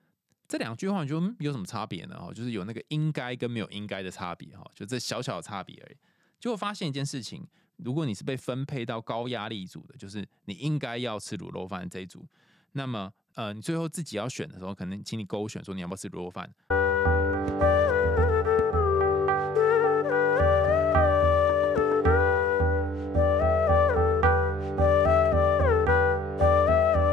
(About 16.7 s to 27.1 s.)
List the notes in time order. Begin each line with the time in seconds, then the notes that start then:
Already playing: G2 D3 B4
17.05 tabla tin, tabla ge
17.33 tabla na
17.48 tabla ke
17.61 D5, tabla na, tabla ge
17.89 B4, tabla te
18.04 tabla ge
18.17 A4, tabla tin, tabla ge
18.23 B4
18.29 A4
18.44 A4, tabla na
18.59 tabla ke
18.72 G4, tabla tin, tabla ge
19.01 tabla na
19.28 tabla na
19.55 A4, tabla na
19.84 tabla tin
20.04 D5
20.10 B4, tabla na
20.38 D5, tabla na, tabla ge
20.65 E5, tabla ge
20.93 D5, tabla na, tabla ge
21.23 tabla ge
21.49 tabla te
21.63 tabla te
21.76 A4, tabla ke
21.91 tabla te
22.03 B4, tabla na, tabla ge
22.60 tabla tin, tabla ge
23.15 D5, tabla tin, tabla ge
23.40 E5, tabla tin, tabla ge
23.67 D5, tabla tin, tabla ge
23.89 B4
23.94 A4, tabla tin, tabla ge
24.23 B4, tabla na, tabla ge
24.78 D5, tabla tin, tabla ge
25.05 E5, tabla tin, tabla ge
25.25 E5
25.33 D5, tabla tin, tabla ge
25.60 A4, tabla tin, tabla ge
25.87 B4, tabla na, tabla ge
26.40 D5, tabla tin, tabla ge
26.67 E5, tabla tin, tabla ge
26.94 D5, tabla tin, tabla ge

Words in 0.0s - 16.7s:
这两句话你觉得有什么差别呢？哦，就是有那个应该跟没有应该的差别哈，就这小小的差别而已。结果发现一件事情，如果你是被分配到高压力组的，就是你应该要吃卤肉饭这一组，那么。呃，你最后自己要选的时候，可能请你勾选说你要不要吃卤肉饭